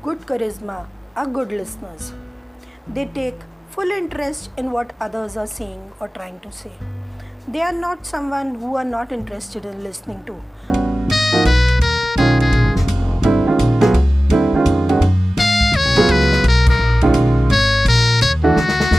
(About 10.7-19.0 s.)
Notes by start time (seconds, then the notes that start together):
Already playing: G3 B3 C#4 F#4
10.73 A1, ride
11.08 G#1 D#5, ride
11.32 F3 A#3 D#4 F#4
11.45 B1 B4, hi-hat pedal, ride
11.68 ride
11.79 D#2 A#4, ride
12.03 muted upright bass stroke
12.16 B1 D#3 G#3 C#4 F4 G#4, ride
12.40 G#4, ride
12.51 A#1, ride
12.63 G#1
12.76 F1, snare
12.87 F1, hi-hat pedal, ride
13.22 G#1 D3 G3 C4 E4, ride
13.45 D#3 G#3 C#4 F4, muted upright bass stroke
13.59 A#1, hi-hat pedal, ride
13.81 F#3 B3 F4 G#4, snare, ride
13.93 C#2, ride
14.30 D#2 D3 G3 C4 E4, ride
14.52 D#3 G#3 C#4 F4, muted upright bass stroke
14.65 F2, hi-hat pedal, ride
14.89 D#3 G#3 C#4 F#4, ride
15.00 F#2, ride
15.37 G#2 F5, snare, ride
15.61 kick
15.72 D#2 C#5, hi-hat pedal, ride
15.85 B1
15.96 G#1 F#3 B3 F4 G#4, ride
16.08 C#2 B4, ride
16.21 snare
16.32 snare
16.44 B1, ride
16.48 A#4
16.67 A#4, kick, crash
16.79 A#1
17.01 D#3 G#3 C#4 F4, kick, ride
17.14 B1, hi-hat pedal, ride
17.50 G#1 C#5, ride
17.85 A#1 A#4, hi-hat pedal, ride
18.21 D#2 C#5, ride
18.43 E3 A3 D4 F#4
18.56 D2, snare
18.69 snare
18.80 snare
18.91 E2, snare, hi-hat pedal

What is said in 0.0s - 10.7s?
good charisma are good listeners. They take full interest in what others are saying or trying to say. They are not someone who are not interested in listening to,